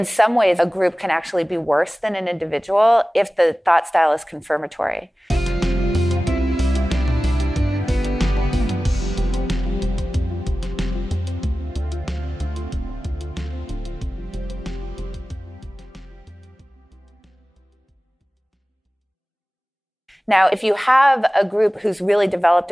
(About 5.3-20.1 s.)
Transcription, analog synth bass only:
5.30 5.58 F1 loud
5.62 5.90 F1 medium
5.95 6.22 F2 medium
6.27 6.54 C2 loud
6.59 6.87 C2 medium
6.91 7.19 C2 loud
7.24 7.51 C2 medium
7.56 7.83 G2 medium
7.88 8.16 G1 medium
8.21 8.48 G1 loud
8.53 8.67 G1 medium
8.85 9.13 F1 loud
9.17 9.45 F1 medium
9.50 9.77 F1 loud
9.82 10.09 F1 medium
10.14 10.42 F2 medium
10.47 10.74 F1 loud
10.79 11.06 F1 medium
11.11 11.38 F2 medium
11.43 11.71 D2 loud
11.76 12.03 D2 medium
12.08 12.35 D2 loud
12.40 12.67 D2 medium
12.72 13.00 D1 medium
13.05 13.32 D2 loud
13.37 13.64 D2 medium
13.69 13.96 D1 medium
14.01 14.29 F1 loud
14.34 14.61 F1 medium
14.66 14.93 F1 loud
14.98 15.25 F1 medium
15.30 15.58 F2 medium
15.63 15.90 F1 loud
15.95 16.22 F1 medium
16.27 16.54 F2 medium
16.59 16.87 C2 loud
16.92 17.19 C2 medium
17.24 17.51 C2 loud
17.56 17.83 C2 medium
17.88 18.16 G1 medium
18.21 18.48 C2 loud
18.53 18.80 C2 medium
18.85 19.12 C2 medium

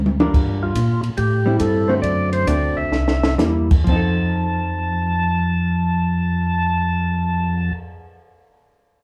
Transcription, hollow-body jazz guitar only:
0.20 0.73 G3 medium
0.20 0.73 D4 medium
0.20 0.73 F4 medium
0.20 0.73 A#4 medium
1.46 1.86 G3 medium
1.46 1.86 C4 medium
1.46 1.87 E4 medium
1.89 2.45 D3 medium
1.89 2.45 A3 medium
1.89 2.45 C4 medium
1.89 2.45 F#4 medium
2.47 2.93 D3 medium
2.47 2.93 A3 medium
2.47 2.93 C4 soft
2.47 2.93 F#4 medium
3.38 3.67 G3 medium
3.38 3.68 A#3 medium
3.38 3.68 E4 medium
3.84 7.73 F3 medium
3.89 7.78 C4 medium
3.89 7.81 D#4 medium
3.96 7.84 A4 medium

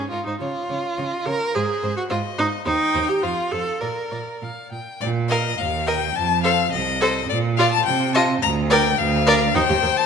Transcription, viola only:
0.10 0.25 F4 medium
0.26 0.39 D#4 medium
0.40 1.27 F4 medium
1.26 1.56 A#4 loud
1.55 1.96 G#4 medium
1.97 2.02 F#4 medium
2.10 2.18 F4 loud
2.39 2.47 D#4 loud
2.65 3.10 D#4 loud
3.09 3.24 G4 loud
3.23 3.53 F4 loud
3.52 3.82 A4 loud
3.81 4.41 A#4 medium
5.30 5.44 A#4 loud
5.87 6.01 A#4 medium
6.44 6.57 A4 medium
7.01 7.14 A4 loud
7.59 7.72 F4 loud
8.15 8.28 F4 loud
8.71 8.84 A#4 loud
9.27 9.40 A#4 loud
9.55 9.61 D#4 loud
9.69 9.75 G4 medium
9.82 9.87 A#4 loud

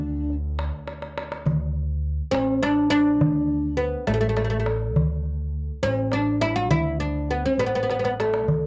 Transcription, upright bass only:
0.00 0.69 D2 medium
1.46 2.19 D2 medium
2.33 3.20 A1 medium
3.20 3.94 D2 loud
4.08 4.95 A1 medium
4.95 5.69 D2 medium
5.83 6.71 A1 medium
6.71 7.44 D2 medium
7.58 8.45 A1 medium
8.45 8.66 D2 medium

